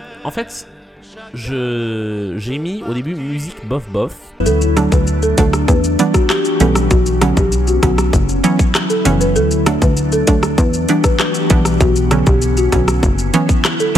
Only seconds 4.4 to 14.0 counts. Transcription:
Already playing: ambient pad F#3
4.46 analog synth bass D2, ambient pad A3 D4, marimba A4, shaker
4.61 shaker
4.76 synth pluck D3 F#3 A3 D4, cross-stick, closed hi-hat, shaker
4.92 analog synth bass D2, marimba B4, kick, shaker
5.07 shaker
5.22 marimba A4, shaker
5.38 analog synth bass D2, synth pluck D3 F#3 A3 D4, marimba A4, kick, closed hi-hat, shaker
5.53 cross-stick, shaker
5.68 analog synth bass E2, ambient pad E3 B3 F#4 G4, marimba B4, kick, shaker
5.84 shaker
5.99 synth pluck E3 G3 B3 D4, closed hi-hat, shaker
6.14 marimba F#4, kick, cross-stick, shaker
6.30 marimba G4, cross-stick, clap, shaker
6.45 shaker
6.60 analog synth bass B1, synth pluck E3 G3 B3 C#4, marimba A4, closed hi-hat, shaker
6.75 cross-stick, shaker
6.91 analog synth bass B1, ambient pad D3 C#4, marimba F#4, kick, shaker
7.06 shaker
7.21 synth pluck D3 F#3 B3 C#4, cross-stick, closed hi-hat, shaker
7.37 analog synth bass B1, marimba G4, kick, shaker
7.52 shaker
7.67 marimba F#4, shaker
7.83 analog synth bass B1, synth pluck D3 F#3 B3 C#4, marimba F#4, kick, cross-stick, closed hi-hat, shaker
7.98 cross-stick, shaker
8.13 analog synth bass F#1, ambient pad F#3 E4, kick, shaker
8.29 shaker
8.44 synth pluck E3 F#3 B3 C#4, closed hi-hat, shaker
8.59 kick, shaker
8.75 cross-stick, clap, shaker
8.90 marimba A4, shaker
9.05 analog synth bass F#1, synth pluck E3 F#3 B3 C#4, closed hi-hat, shaker
9.21 marimba B4, shaker
9.36 analog synth bass D2, ambient pad A3 D4, marimba A4, shaker
9.51 shaker
9.66 synth pluck D3 F#3 A3 D4, cross-stick, closed hi-hat, shaker
9.82 analog synth bass D2, marimba B4, kick, shaker
9.97 shaker
10.12 marimba A4, shaker
10.27 analog synth bass D2, synth pluck D3 F#3 A3 D4, marimba A4, kick, closed hi-hat, shaker
10.43 cross-stick, shaker
10.58 analog synth bass E2, ambient pad E3 B3 F#4 G4, marimba B4, kick, shaker
10.74 shaker
10.89 synth pluck E3 G3 B3 D4, closed hi-hat, shaker
11.04 marimba B4, kick, cross-stick, shaker
11.19 cross-stick, clap, shaker
11.35 shaker
11.50 analog synth bass B1, synth pluck E3 G3 B3 D4, kick, closed hi-hat, shaker
11.65 cross-stick, shaker
11.80 analog synth bass B1, ambient pad D3 C#4, marimba F#4, kick, shaker
11.96 shaker
12.11 synth pluck D3 F#3 B3 C#4, cross-stick, closed hi-hat, shaker
12.27 analog synth bass B1, marimba G4, kick, shaker
12.42 shaker
12.57 marimba F#4, shaker
12.72 analog synth bass B1, synth pluck D3 F#3 B3 C#4, marimba F#4, kick, cross-stick, closed hi-hat, shaker
12.88 cross-stick, shaker
13.03 analog synth bass F#1, ambient pad F#3 E4, kick, shaker
13.19 shaker
13.34 synth pluck E3 F#3 B3 C#4, closed hi-hat, shaker
13.49 kick, shaker
13.65 cross-stick, clap, shaker
13.80 marimba A4, shaker

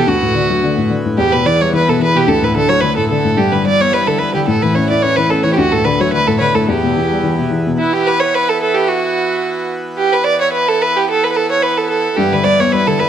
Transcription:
Already playing: accordion E3 B3
0.07 upright piano D2, fiddle F#4
0.22 upright piano A2
0.35 upright piano D3
0.50 upright piano F#3
0.64 upright piano D3
0.77 upright piano A2
0.90 upright piano D3
1.05 upright piano A2
1.18 upright piano E2, fiddle G4
1.32 upright piano B2, fiddle B4
1.46 upright piano E3, fiddle D5
1.61 upright piano G3, fiddle C#5
1.73 upright piano E3, fiddle B4
1.88 upright piano B2, fiddle A4
2.00 upright piano E3, fiddle B4
2.15 upright piano B2, fiddle G4
2.27 upright piano D2, fiddle A4
2.42 upright piano A2, fiddle B4
2.55 upright piano D3, fiddle A4
2.68 upright piano F#3, fiddle C#5
2.80 upright piano D3, fiddle B4
2.96 upright piano A2, fiddle A4
3.09 upright piano D3, fiddle A4
3.24 upright piano A2
3.37 upright piano G2, accordion E3 B3, fiddle G4
3.52 upright piano D3, fiddle B4
3.65 upright piano G3, fiddle D5
3.81 upright piano B3, fiddle C#5
3.92 upright piano G3, fiddle B4
4.07 upright piano D3, fiddle A4
4.18 upright piano G3, fiddle B4
4.34 upright piano D3, fiddle G4
4.47 upright piano A2, fiddle A4
4.62 upright piano E3, fiddle B4
4.75 upright piano C#4, fiddle C#5
4.89 upright piano E4, fiddle D5
5.02 upright piano C#4, fiddle C#5
5.16 upright piano E3, fiddle B4
5.30 upright piano C#4, fiddle A4
5.43 upright piano E3, fiddle C#5
5.53 fiddle F#4 G4
5.58 upright piano D2
5.72 upright piano A2, fiddle A4
5.84 upright piano D3, fiddle B4
6.00 upright piano F#3, fiddle C#5
6.13 upright piano D3, fiddle B4
6.27 upright piano A2, fiddle A4
6.39 upright piano D3, fiddle B4 C#5
6.55 upright piano A2, fiddle A4
6.68 upright piano E2, fiddle G4
6.84 upright piano B2
6.96 upright piano E3
7.11 upright piano G3
7.24 upright piano E3
7.38 upright piano B2
7.50 upright piano E3
7.67 upright piano B2
7.79 accordion E3 B3, fiddle E4
7.93 fiddle G4
8.06 fiddle B4
8.20 fiddle C#5
8.34 fiddle B4
8.49 fiddle A4
8.62 fiddle A4
8.74 fiddle G4
8.87 fiddle F#4
9.97 fiddle G4
10.12 fiddle B4
10.24 fiddle D5
10.41 fiddle C#5
10.52 fiddle B4
10.68 fiddle A4
10.81 fiddle B4
10.96 fiddle G4
11.10 fiddle A4
11.23 fiddle B4
11.31 fiddle B4
11.36 fiddle A4
11.51 fiddle C#5
11.62 fiddle B4
11.77 fiddle A4
11.89 fiddle A4
12.16 upright piano G2, accordion E3 B3, fiddle G4
12.32 upright piano D3, fiddle B4
12.44 upright piano G3, fiddle D5
12.60 upright piano B3, fiddle C#5
12.72 upright piano G3, fiddle B4
12.87 upright piano D3, fiddle A4
12.99 upright piano G3, fiddle B4

